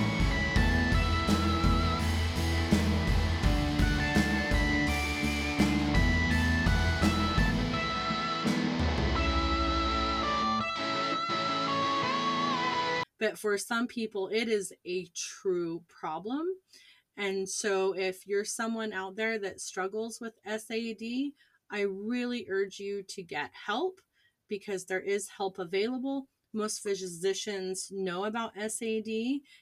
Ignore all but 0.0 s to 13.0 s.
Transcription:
Already playing: overdriven electric guitar A2 E3 A3 C#4 E4, lead electric guitar C#6
0.18 picked electric bass D2, clean electric guitar A2, overdriven electric guitar E3 A3 C#4 E4, kick, open hi-hat
0.32 lead electric guitar B5
0.36 overdriven electric guitar A3 C#4 E4
0.53 picked electric bass E1, overdriven electric guitar E3 A3 B3 E4, lead electric guitar A5, kick, open hi-hat
0.90 picked electric bass E1, overdriven electric guitar E3 A3 B3 E4, kick, open hi-hat
0.94 lead electric guitar E5
1.09 overdriven electric guitar A3 B3 E4
1.27 picked electric bass E1, overdriven electric guitar E3 A3 B3 E4, snare, open hi-hat
1.45 overdriven electric guitar A3 B3 E4
1.64 picked electric bass E1, clean electric guitar E3 A3 B3, kick, open hi-hat
1.81 overdriven electric guitar A3 B3 E4
2.00 picked electric bass E1, clean electric guitar E3 A3, open hi-hat
2.17 overdriven electric guitar A3 B3 E4
2.35 picked electric bass E1, overdriven electric guitar E3 A3 B3 E4, open hi-hat
2.53 overdriven electric guitar A3 B3 E4
2.70 picked electric bass E1, overdriven electric guitar E3 A3 B3 E4, snare, open hi-hat
3.06 picked electric bass E1, overdriven electric guitar E3 A3 B3 E4, kick, open hi-hat
3.24 overdriven electric guitar A3 B3 E4
3.41 picked electric bass D2, overdriven electric guitar D3 A3 D4 F#4, kick, open hi-hat
3.78 picked electric bass D2, overdriven electric guitar D3 A3 D4 F#4, kick, open hi-hat
3.82 lead electric guitar F#5
3.96 overdriven electric guitar A3 D4 F#4, lead electric guitar A5
4.14 picked electric bass D2, overdriven electric guitar D3 A3 D4 F#4, snare, open hi-hat
4.32 overdriven electric guitar A3 D4 F#4
4.51 picked electric bass D2, clean electric guitar D3 A3 D4, lead electric guitar B5, kick, open hi-hat
4.68 overdriven electric guitar A3 D4 F#4
4.87 picked electric bass D2, clean electric guitar D3 A3, lead electric guitar D6, open hi-hat
5.04 overdriven electric guitar A3 D4 F#4
5.22 picked electric bass D2, overdriven electric guitar D3 A3 D4 F#4, open hi-hat
5.40 overdriven electric guitar A3 D4 F#4
5.57 picked electric bass D2, overdriven electric guitar D3 A3 D4 F#4, snare, open hi-hat
5.78 snare
5.94 picked electric bass E1, overdriven electric guitar E3 A3 B3 E4, lead electric guitar B5, kick, open hi-hat
6.12 overdriven electric guitar A3 B3 E4
6.29 picked electric bass E1, overdriven electric guitar E3 A3 B3 E4, lead electric guitar A5, open hi-hat
6.65 picked electric bass E1, overdriven electric guitar E3 A3 B3 E4, lead electric guitar F#5, kick, open hi-hat
6.84 overdriven electric guitar A3 B3 E4
7.01 picked electric bass E1, overdriven electric guitar E3 A3 B3 E4, lead electric guitar E5, snare, open hi-hat
7.20 overdriven electric guitar A3 B3 E4
7.38 picked electric bass G#1, clean electric guitar E3 A3 B3, lead electric guitar A5, kick, open hi-hat
7.54 overdriven electric guitar A3 B3 E4
7.74 clean electric guitar E3 A3, lead electric guitar E5
7.89 overdriven electric guitar A3 B3 E4
8.08 overdriven electric guitar E3 A3 B3 E4
8.25 overdriven electric guitar A3 B3 E4
8.43 overdriven electric guitar E3 A3 B3 E4, snare
8.79 overdriven electric guitar E3 A3 B3 E4, mid tom
8.98 overdriven electric guitar A3 B3 E4, floor tom
9.16 overdriven electric guitar A2 E3 A3 C#4 E4, lead electric guitar E5
9.68 overdriven electric guitar A3 C#4 E4
9.86 overdriven electric guitar A2 E3 A3 C#4 E4
10.22 overdriven electric guitar E3 A3 C#4 E4, lead electric guitar D5
10.41 muted overdriven electric guitar stroke
10.61 lead electric guitar E5
10.76 overdriven electric guitar A3 C#4 E4
10.94 overdriven electric guitar E3 A3 C#4 E4
11.12 muted overdriven electric guitar stroke
11.29 overdriven electric guitar A2 E3 A3 C#4 E4
11.47 overdriven electric guitar A3 C#4 E4
11.68 lead electric guitar C#5
11.83 overdriven electric guitar A3 C#4 E4
12.02 overdriven electric guitar E3 A3 B3 E4, lead electric guitar C#5
12.53 overdriven electric guitar A3 B3 E4
12.58 lead electric guitar B4
12.72 overdriven electric guitar E3 A3 B3 E4, lead electric guitar B4

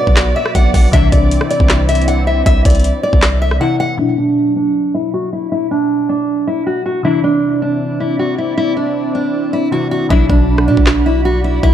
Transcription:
Already playing: synth keys B2 F#3 D4, analog synth pad B3 F#4 D5, steel-string acoustic guitar D5
0.07 808-style bass B1, kick
0.16 snare, clap, closed hi-hat
0.36 steel-string acoustic guitar E5
0.46 cross-stick
0.55 808-style bass B1, steel-string acoustic guitar F#5, kick, closed hi-hat
0.74 808-style bass B1, steel-string acoustic guitar F#5, kick, open hi-hat
0.92 808-style bass C2, synth keys C3 E3 D4, analog synth pad C4 E4, steel-string acoustic guitar E5, kick, closed hi-hat
1.12 808-style bass C2, steel-string acoustic guitar D5, kick, closed hi-hat
1.31 closed hi-hat
1.41 cross-stick
1.51 steel-string acoustic guitar D5, closed hi-hat
1.60 808-style bass C2, kick
1.69 snare, clap, closed hi-hat
1.89 steel-string acoustic guitar E5, closed hi-hat
1.95 closed hi-hat
2.02 closed hi-hat
2.08 steel-string acoustic guitar F#5, closed hi-hat
2.27 steel-string acoustic guitar E5
2.46 808-style bass C2, steel-string acoustic guitar E5, kick, closed hi-hat
2.65 808-style bass C2, steel-string acoustic guitar D5, kick, closed hi-hat
2.70 closed hi-hat
2.75 closed hi-hat
2.80 closed hi-hat
2.84 closed hi-hat
3.03 steel-string acoustic guitar D5
3.13 808-style bass C2, kick
3.22 snare, clap, closed hi-hat
3.42 steel-string acoustic guitar E5
3.51 cross-stick
3.60 synth keys C3 E3 E4, steel-string acoustic guitar F#5
3.80 steel-string acoustic guitar F#5
3.97 synth keys B2 F#3 D4, steel-string acoustic guitar E4
4.18 steel-string acoustic guitar D4
4.56 steel-string acoustic guitar D4
4.95 steel-string acoustic guitar E4
5.14 steel-string acoustic guitar F#4
5.33 steel-string acoustic guitar E4
5.52 steel-string acoustic guitar E4
5.71 steel-string acoustic guitar D4
6.09 steel-string acoustic guitar D4
6.47 steel-string acoustic guitar E4
6.67 steel-string acoustic guitar F#4
6.86 steel-string acoustic guitar F#4
7.03 synth keys C3 E3 D4, analog synth pad C4 E4 D5, steel-string acoustic guitar E4
7.24 steel-string acoustic guitar D4
7.62 steel-string acoustic guitar D4
8.00 steel-string acoustic guitar E4
8.19 steel-string acoustic guitar F#4
8.38 steel-string acoustic guitar E4
8.57 steel-string acoustic guitar E4
8.77 steel-string acoustic guitar D4
9.15 steel-string acoustic guitar D4
9.53 steel-string acoustic guitar E4
9.71 synth keys C3 E3 E4, steel-string acoustic guitar F#4
9.91 steel-string acoustic guitar F#4
10.09 808-style bass B1, synth keys B2 F#3 D4, steel-string acoustic guitar E4, analog synth pad F#4 D5 B5, kick
10.30 808-style bass B1, steel-string acoustic guitar D4, kick
10.58 cross-stick
10.68 808-style bass B2, steel-string acoustic guitar D4
10.77 808-style bass B1, kick
10.86 snare, clap
11.06 steel-string acoustic guitar E4
11.25 steel-string acoustic guitar F#4
11.44 steel-string acoustic guitar E4
11.63 808-style bass B1, steel-string acoustic guitar E4, kick

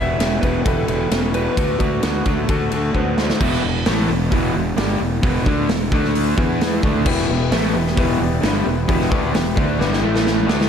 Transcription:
Already playing: fingered electric bass E1, overdriven electric guitar E2 B2, grand piano E4 G4, electric slide guitar E5
0.00 grand piano B4
0.18 fingered electric bass E1, overdriven electric guitar E2 C#3, grand piano E4 G4 B4, snare, ride
0.41 fingered electric bass E1, overdriven electric guitar E2 B2, grand piano E4 G4 B4, electric slide guitar B4, kick, ride
0.65 fingered electric bass E1, overdriven electric guitar E2 B2, grand piano E4 G4 B4, electric slide guitar A4, kick, ride
0.87 fingered electric bass E1, overdriven electric guitar E2 B2, grand piano E4 G4 B4, ride
1.11 fingered electric bass E1, overdriven electric guitar E2 C#3, grand piano E4 G4 B4, snare, ride
1.33 overdriven electric guitar E2 B2, grand piano E4 G4 B4, electric slide guitar B4, ride
1.56 fingered electric bass D2, overdriven electric guitar D3 A3, grand piano D4 F#4 A4, kick, ride
1.78 fingered electric bass D2, overdriven electric guitar D3 A3, grand piano D4 F#4 A4, electric slide guitar F#4, kick, ride
2.03 fingered electric bass D2, overdriven electric guitar D3 B3, grand piano D4 F#4 B4, snare, ride
2.25 fingered electric bass D2, overdriven electric guitar D3 A3, grand piano D4 F#4 A4, kick, ride
2.48 fingered electric bass D2, overdriven electric guitar D3 A3, grand piano D4 F#4 A4, kick, ride
2.71 fingered electric bass D2, overdriven electric guitar D3 A3, grand piano D4 F#4 A4, ride
2.94 fingered electric bass D2, overdriven electric guitar D3 B3, grand piano D4 F#4 C5, kick
3.17 overdriven electric guitar D3 A3, grand piano D4 F#4 C5, snare
3.30 snare
3.39 fingered electric bass E1, overdriven electric guitar E2 B2 E3, kick, crash
3.53 snare
3.63 fingered electric bass E1, overdriven electric guitar E2 B2
3.85 fingered electric bass A1, overdriven electric guitar A2 E3 A3, snare, open hi-hat
4.09 fingered electric bass E1, overdriven electric guitar E2 B2
4.30 fingered electric bass E1, overdriven electric guitar E2 B2 E3, kick, open hi-hat
4.54 fingered electric bass E1, overdriven electric guitar E2 B2
4.76 fingered electric bass G1, overdriven electric guitar G2 D3 G3, snare, open hi-hat
5.00 fingered electric bass E1, overdriven electric guitar E2 B2
5.22 fingered electric bass E1, overdriven electric guitar E2 B2 E3, kick, open hi-hat
5.45 fingered electric bass D2, overdriven electric guitar D3 A3 D4, kick
5.69 fingered electric bass E1, overdriven electric guitar E2 B2, snare, open hi-hat
5.92 fingered electric bass D2, overdriven electric guitar D3 A3 D4, kick
6.05 snare
6.15 open hi-hat
6.37 fingered electric bass E2, overdriven electric guitar E3 B3 E4, kick
6.61 snare, open hi-hat
6.83 fingered electric bass D2, overdriven electric guitar D3 A3 D4, kick
7.05 fingered electric bass E1, overdriven electric guitar E2 B2 E3, grand piano B3 E4 G4 B4, kick, crash
7.17 snare
7.28 fingered electric bass E1, overdriven electric guitar E2 B2, grand piano B3 E4 G4 B4
7.52 fingered electric bass A1, overdriven electric guitar A2 E3 A3, grand piano B3 E4 G4 B4, snare, open hi-hat
7.74 fingered electric bass E1, overdriven electric guitar E2 B2, grand piano B3 E4 G4 B4
7.87 snare
7.96 fingered electric bass E1, overdriven electric guitar E2 B2 E3, grand piano B3 E4 G4 B4, kick, open hi-hat
8.20 fingered electric bass E1, overdriven electric guitar E2 B2, grand piano B3 E4 G4 D5
8.41 fingered electric bass G1, overdriven electric guitar G2 D3 G3, grand piano B3 E4 G4 B4, snare, open hi-hat
8.65 fingered electric bass E1, overdriven electric guitar E2 B2, grand piano B3 E4 G4 B4
8.88 fingered electric bass E1, overdriven electric guitar E2 B2 E3, grand piano B3 E4 G4 B4, kick, open hi-hat
9.01 snare
9.10 fingered electric bass D2, overdriven electric guitar D3 A3 D4, grand piano B3 E4 G4 B4, kick
9.33 fingered electric bass E1, overdriven electric guitar E2 B2, grand piano B3 E4 G4 B4, snare, open hi-hat
9.55 fingered electric bass D2, overdriven electric guitar D3 A3 D4, grand piano B3 E4 G4 B4, kick
9.78 fingered electric bass G1, overdriven electric guitar G2 D3 G3, grand piano B3 E4 G4 B4, snare
9.93 snare
10.02 fingered electric bass A1, overdriven electric guitar A2 E3 A3, grand piano A3 E4 A4 E5
10.16 snare
10.27 snare
10.46 fingered electric bass D2, overdriven electric guitar D3 A3 D4, grand piano E4 G4 B4 E5, snare
10.61 snare

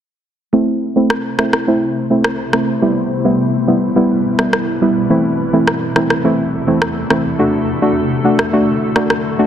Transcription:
0.53 ambient pad C3 A3 E4 C5, synth pluck A3 C4 E4
0.96 synth pluck A3 C4 E4
1.10 cross-stick
1.39 synth pluck A3 C4 E4, cross-stick
1.53 cross-stick
1.67 synth pluck A3 C4 E4
2.10 synth pluck A3 C4 E4
2.24 cross-stick
2.53 synth pluck A3 C4 E4, cross-stick
2.82 ambient pad B2 G3 B4, synth pluck G3 B3 E4
3.24 synth pluck G3 B3 E4
3.67 synth pluck G3 B3 E4
3.96 synth pluck G3 B3 E4
4.39 synth pluck G3 B3 E4, cross-stick
4.53 cross-stick
4.81 synth pluck G3 B3 E4
5.10 ambient pad E2 C3 A3 A4, synth pluck E3 A3 C4 E4
5.53 synth pluck E3 A3 C4 E4
5.68 cross-stick
5.96 synth pluck E3 A3 C4 E4, cross-stick
6.10 cross-stick
6.24 synth pluck E3 A3 C4 E4
6.67 synth pluck E3 A3 C4 E4
6.82 cross-stick
7.10 synth pluck E3 A3 C4 E4, cross-stick
7.39 ambient pad D3 F#4, synth pluck A3 D4 F#4
7.82 synth pluck A3 D4 F#4
8.24 synth pluck A3 D4 F#4
8.39 cross-stick
8.53 synth pluck A3 D4 F#4
8.96 synth pluck A3 D4 F#4, cross-stick
9.10 cross-stick
9.39 synth pluck A3 D4 F#4

